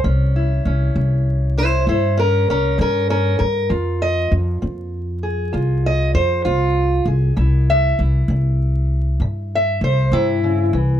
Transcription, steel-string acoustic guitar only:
0.04 C3 C#4
0.36 E4
0.67 C#4
0.96 G3
1.58 E4 C5
1.88 C3 E4 C5
2.17 C#4 A#4
2.50 C#4 A#4
2.78 G3 C#4 A#4
3.10 C#4 A#4
3.39 A#4
3.69 F2 F4
4.02 D#5
4.62 C4
5.23 G#4
5.53 F2 F4
5.86 D#5
6.15 C5
6.45 C4 F4
7.08 G#4
7.36 C3 E4
7.70 E5
8.00 E4
8.30 C4
9.21 C3
9.55 E5
9.84 C5
10.13 C3 E4
10.44 C#3
10.74 E3

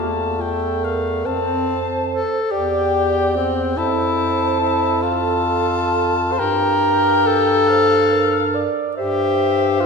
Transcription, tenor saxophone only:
Already playing: A3
1.26 C4
2.09 A4
2.51 G4
3.36 C4
3.77 E4
4.60 E4
5.03 F4
6.32 C5
6.39 A#4
7.26 A4
8.96 G4
9.80 F4

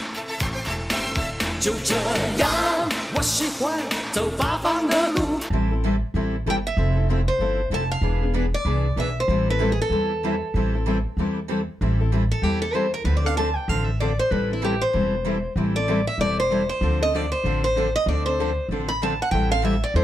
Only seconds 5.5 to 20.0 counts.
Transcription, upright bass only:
5.50 A1
6.14 A1
6.46 G1
6.77 F1
7.39 G1
7.70 F1
8.01 E1
8.65 C2
8.96 B1
9.28 A1
9.90 E2
10.54 A1
11.17 E2
11.81 A1
12.42 E2
13.04 D2
13.68 A1
14.31 A1
14.94 E1
15.56 A1
16.18 E1
16.81 D2
17.44 A1
18.06 D2
18.69 A1
19.32 A1
19.94 E2

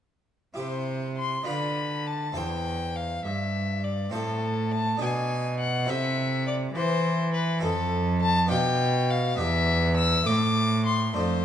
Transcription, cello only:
0.57 C3
1.47 D3
2.37 E2
3.26 G2
4.13 A2
5.01 B2
5.89 C3
6.75 E3
7.63 F2
8.51 B2
9.40 E2
10.28 A2
11.17 F2

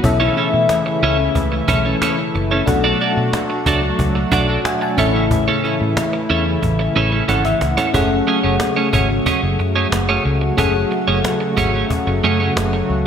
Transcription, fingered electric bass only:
0.04 B1
0.54 B2
1.03 C#2
1.36 C#2
1.69 B1
2.35 F#1
2.68 B1
3.17 B2
3.66 C#2
3.99 C#2
4.32 B1
4.98 A1
5.81 A2
6.30 E2
6.63 A1
6.96 A1
7.29 G#1
7.62 C#2
7.94 F#1
8.44 F#1
8.93 G#1
9.43 F#1
9.59 F#2
9.92 F#1
10.25 C#2
10.58 F#1
11.08 F#1
11.58 G#1
12.07 F#1
12.24 F#2
12.56 F#1
12.89 C#2

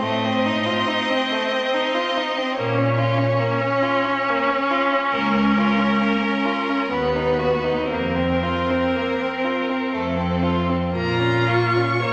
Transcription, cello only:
0.02 A2
2.59 A#2
5.15 C#2
6.92 D#2
7.92 F2
9.95 F2
10.96 A#2
12.06 A#2

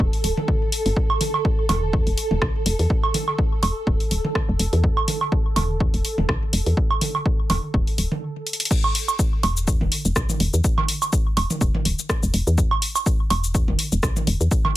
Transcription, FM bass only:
0.24 D1
0.86 G1
1.69 E1
1.93 E2
2.07 E1
2.31 E1
2.42 B1
2.66 E1
2.79 E2
3.63 E1
3.87 E1
4.11 D1
4.49 E1
4.59 E1
4.73 E2
5.56 E1
5.80 E2
5.94 E1
6.18 E1
6.29 B1
6.53 E1
6.66 E2
7.50 E1
7.74 E1
7.98 D1
9.43 E1
9.68 E2
9.81 E1
10.05 E1
10.16 B1
10.40 E1
10.54 E2
11.37 E1
11.61 E1
11.85 D1
12.23 E1
12.34 E1
12.47 E2
13.30 E1
13.55 E2
13.68 E1
13.92 E1
14.03 B1
14.27 E1
14.41 E2

